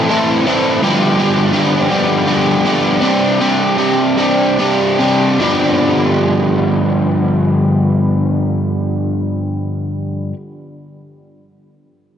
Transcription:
0.09 0.45 A2 medium
0.09 0.46 E3 medium
0.09 0.46 C4 medium
0.09 0.46 E4 medium
0.09 0.46 A4 medium
0.46 0.80 A2 medium
0.46 0.80 E3 medium
0.46 0.80 C4 medium
0.46 0.81 E4 medium
0.46 0.81 A4 medium
0.82 1.17 G2 medium
0.82 1.18 D3 medium
0.82 1.18 F3 medium
0.82 1.19 G3 medium
0.82 1.18 B3 medium
0.82 1.19 G4 medium
1.18 1.52 G2 medium
1.18 1.52 D3 medium
1.18 1.53 F3 medium
1.18 1.54 G3 medium
1.18 1.53 B3 medium
1.18 1.54 G4 medium
1.53 1.89 G2 medium
1.53 1.89 D3 medium
1.53 1.90 F3 medium
1.53 1.91 G3 medium
1.53 1.90 B3 medium
1.53 1.91 G4 medium
1.90 2.25 G2 medium
1.90 2.26 D3 medium
1.90 2.26 F3 medium
1.90 2.27 G3 medium
1.90 2.27 B3 medium
1.90 2.28 G4 medium
2.26 2.64 G2 medium
2.26 2.64 D3 medium
2.26 2.65 F3 medium
2.26 2.66 G3 medium
2.26 2.66 B3 medium
2.26 2.66 G4 medium
2.65 3.00 G2 medium
2.65 3.00 D3 medium
2.65 3.01 F3 medium
2.65 3.02 G3 medium
2.65 3.01 B3 medium
2.65 3.02 G4 medium
3.01 3.39 C3 medium
3.01 3.39 G3 medium
3.01 3.40 C4 medium
3.01 3.40 D4 medium
3.01 3.40 G4 medium
3.40 3.77 C3 medium
3.40 3.77 G3 medium
3.40 3.77 C4 medium
3.40 3.78 D4 medium
3.40 3.78 G4 medium
3.78 4.16 C3 medium
3.78 4.17 G3 medium
3.78 4.17 C4 medium
3.78 4.17 D4 medium
3.78 4.18 G4 medium
4.17 4.58 C3 medium
4.17 4.58 G3 medium
4.17 4.59 C4 medium
4.17 4.59 D4 medium
4.17 4.59 G4 medium
4.59 4.98 C3 medium
4.59 4.99 G3 medium
4.59 4.99 C4 medium
4.59 4.99 D4 medium
4.59 4.99 G4 medium
4.99 5.39 C3 medium
4.99 5.39 G3 medium
4.99 5.39 C4 medium
4.99 5.39 D4 medium
4.99 5.39 G4 medium
5.39 10.32 G2 medium
5.39 10.33 D3 medium
5.39 10.33 F3 medium
5.39 10.34 G3 medium
5.39 10.35 B3 medium
5.43 10.36 G4 medium

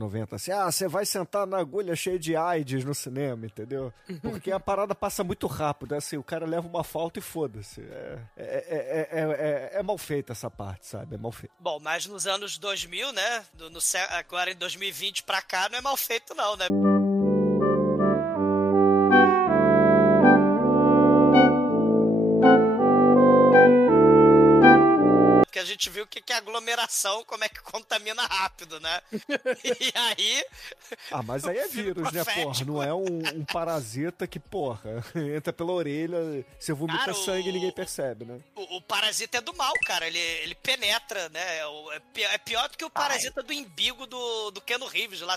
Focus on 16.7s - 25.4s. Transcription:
16.70 17.02 G2 soft
16.70 17.94 G3 soft
16.83 16.96 G3 soft
16.83 16.97 B4 soft
16.83 16.97 D5 soft
17.21 18.17 D2 soft
17.21 17.57 B4 soft
17.60 17.74 G3 soft
17.60 17.98 C5 soft
17.60 17.74 D5 soft
17.98 18.12 G3 soft
17.98 18.37 E4 soft
17.98 18.12 D5 soft
18.36 19.29 G2 soft
18.36 18.72 D4 soft
18.73 19.09 G4 medium
19.10 19.23 B3 soft
19.10 19.49 F#4 medium
19.10 19.23 G5 soft
19.47 20.40 D2 soft
19.47 20.60 G3 soft
19.47 20.23 E4 medium
20.21 20.35 B3 soft
20.21 20.58 D4 medium
20.21 20.35 G5 soft
20.59 21.51 D2 soft
20.59 21.71 B3 soft
20.59 22.03 D4 medium
21.33 21.46 C4 soft
21.33 21.46 F#5 soft
21.69 22.61 A1 soft
21.69 22.80 A3 soft
22.42 22.55 C4 soft
22.42 22.76 A4 medium
22.42 22.55 F#5 soft
22.79 23.70 G1 medium
22.79 23.90 B3 medium
22.79 23.15 G4 medium
23.16 23.54 C5 medium
23.52 23.65 B3 soft
23.52 23.90 B4 medium
23.52 23.65 G5 medium
23.88 24.80 D2 medium
23.88 24.99 E4 medium
23.88 24.63 A4 medium
24.62 24.74 B3 medium
24.62 24.97 G4 medium
24.62 24.75 G5 medium
24.97 25.44 B1 medium
24.97 25.44 D4 medium
24.97 25.44 G4 medium

